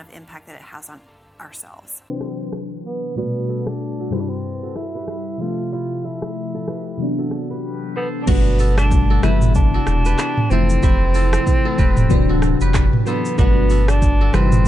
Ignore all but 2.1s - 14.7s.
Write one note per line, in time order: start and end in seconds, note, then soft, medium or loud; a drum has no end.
2.10 3.13 C3 medium
2.10 3.14 E3 medium
2.10 3.14 F#3 medium
2.10 2.59 C4 loud
2.10 3.15 D4 medium
2.10 3.15 B4 medium
2.21 cross-stick medium
2.53 cross-stick medium
2.85 3.15 B3 medium
3.15 3.24 A#2 soft
3.15 4.11 G3 medium
3.15 4.13 A3 medium
3.15 3.69 B3 medium
3.15 4.86 D4 medium
3.15 3.49 F#4 medium
3.15 4.13 F#4 medium
3.22 4.15 B2 medium
3.49 4.00 F#4 medium
3.49 3.99 A4 medium
3.67 4.15 D4 loud
3.67 cross-stick loud
3.99 4.20 F#4 medium
3.99 4.63 A4 medium
4.10 5.36 G2 medium
4.10 5.37 C3 medium
4.10 5.38 G3 medium
4.10 4.22 C4 medium
4.10 4.70 G4 medium
4.10 4.95 B4 medium
4.10 5.38 B4 medium
4.10 cross-stick medium
4.15 5.39 E4 medium
4.21 4.31 D4 medium
4.29 4.78 C4 medium
4.63 5.02 F#4 medium
4.63 5.41 A4 medium
4.76 5.42 E4 loud
4.76 cross-stick medium
4.95 5.72 G4 medium
4.95 5.46 B4 medium
5.08 cross-stick medium
5.38 6.95 C3 medium
5.38 6.96 F3 medium
5.38 6.97 A3 medium
5.38 5.72 F4 loud
5.38 6.04 A4 medium
5.38 6.59 C5 medium
5.43 5.49 D4 medium
5.49 7.01 E5 medium
5.72 6.11 E4 medium
5.72 6.06 F4 loud
5.72 6.68 G4 medium
6.04 7.32 E4 loud
6.04 6.55 F4 medium
6.04 6.54 A4 medium
6.22 cross-stick loud
6.55 7.25 F4 medium
6.55 7.18 A4 medium
6.68 7.25 G4 medium
6.68 7.50 B4 medium
6.68 cross-stick medium
6.97 8.24 C3 medium
6.97 8.24 E3 medium
6.97 8.25 F#3 medium
6.97 8.26 B3 medium
7.02 8.26 D4 medium
7.18 7.57 F#4 medium
7.18 7.96 A4 medium
7.31 cross-stick medium
7.50 8.34 G4 medium
7.50 8.02 B4 medium
7.96 8.08 B3 medium
7.96 8.59 A4 medium
7.96 9.15 C5 medium
8.22 8.29 D4 medium
8.26 9.19 G1 loud
8.26 9.23 B2 medium
8.26 9.23 F#3 medium
8.26 9.22 G3 medium
8.26 9.24 A3 medium
8.26 8.77 B3 medium
8.26 9.96 D4 medium
8.26 9.24 D4 medium
8.26 8.60 F#4 loud
8.26 kick loud
8.26 crash loud
8.26 shaker medium
8.59 9.11 F#4 medium
8.59 9.10 A4 medium
8.59 open hi-hat medium
8.59 shaker medium
8.78 9.20 D4 medium
8.78 cross-stick loud
8.78 shaker medium
8.91 kick medium
8.91 shaker medium
9.10 9.30 F#4 medium
9.10 9.74 A4 medium
9.22 9.79 G1 loud
9.22 10.43 C3 medium
9.22 10.44 E3 medium
9.22 10.44 G3 medium
9.22 10.44 B3 medium
9.22 9.53 E4 loud
9.22 10.45 E4 medium
9.22 9.81 G4 medium
9.22 10.06 B4 medium
9.22 cross-stick loud
9.22 shaker medium
9.41 mid tom loud
9.41 shaker medium
9.55 10.52 D4 loud
9.55 kick medium
9.55 shaker medium
9.74 10.13 F#4 medium
9.74 10.52 A4 medium
9.87 10.15 E1 loud
9.87 cross-stick medium
9.87 shaker medium
10.05 10.83 G4 medium
10.05 10.57 B4 medium
10.05 shaker medium
10.19 cross-stick loud
10.19 clap medium
10.19 shaker medium
10.37 mid tom loud
10.50 10.79 F1 loud
10.50 11.71 C3 medium
10.50 11.71 E3 medium
10.50 11.72 F3 medium
10.50 11.72 A3 medium
10.50 12.80 C4 loud
10.50 11.72 E4 loud
10.50 11.14 A4 medium
10.50 11.70 C5 medium
10.50 shaker medium
10.70 shaker medium
10.83 11.38 F1 loud
10.83 11.22 E4 medium
10.83 11.79 G4 loud
10.83 kick loud
10.83 shaker medium
11.14 11.66 F4 medium
11.14 11.65 A4 medium
11.14 open hi-hat medium
11.14 shaker medium
11.33 cross-stick loud
11.33 shaker medium
11.47 kick medium
11.47 shaker medium
11.65 12.36 F4 medium
11.65 12.29 A4 medium
11.78 12.06 E1 medium
11.78 12.36 G4 medium
11.78 12.61 B4 medium
11.78 kick loud
11.78 shaker medium
11.97 mid tom loud
11.97 shaker medium
12.09 12.54 D1 loud
12.09 13.00 C3 loud
12.09 13.01 E3 medium
12.09 13.01 F#3 loud
12.09 13.02 D4 loud
12.09 13.01 B4 medium
12.09 kick loud
12.09 shaker medium
12.29 12.68 F#4 medium
12.29 13.07 A4 medium
12.42 cross-stick medium
12.42 shaker medium
12.61 12.89 F#1 medium
12.61 13.45 G4 medium
12.61 13.13 B4 medium
12.61 shaker medium
12.74 kick loud
12.74 cross-stick loud
12.74 clap loud
12.74 shaker medium
12.93 mid tom loud
13.05 13.36 C3 medium
13.05 13.36 E3 medium
13.05 13.36 F#3 medium
13.05 13.36 B3 medium
13.05 13.37 B3 medium
13.05 13.37 D4 medium
13.05 13.70 A4 medium
13.05 14.25 C5 medium
13.05 shaker medium
13.25 shaker medium
13.37 14.30 G1 loud
13.37 14.33 B2 medium
13.37 14.33 F#3 medium
13.37 14.32 G3 medium
13.37 14.34 A3 medium
13.37 13.90 B3 loud
13.37 14.34 D4 medium
13.37 14.68 D4 medium
13.37 13.71 F#4 loud
13.37 kick loud
13.37 shaker medium
13.70 14.21 F#4 medium
13.70 14.21 A4 medium
13.70 open hi-hat medium
13.70 shaker medium
13.88 14.35 D4 loud
13.88 cross-stick loud
13.88 shaker medium
14.02 kick medium
14.02 shaker medium
14.21 14.41 F#4 medium
14.21 14.68 A4 medium
14.32 14.68 G1 loud
14.32 14.68 C3 medium
14.32 14.68 E3 medium
14.32 14.68 G3 medium
14.32 14.68 C4 loud
14.32 14.42 D#4 medium
14.32 14.68 G4 medium
14.32 14.68 B4 medium
14.32 cross-stick loud
14.32 shaker medium
14.41 14.68 E4 medium
14.52 mid tom loud
14.52 shaker medium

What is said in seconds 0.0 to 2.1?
of impact that it has on ourselves.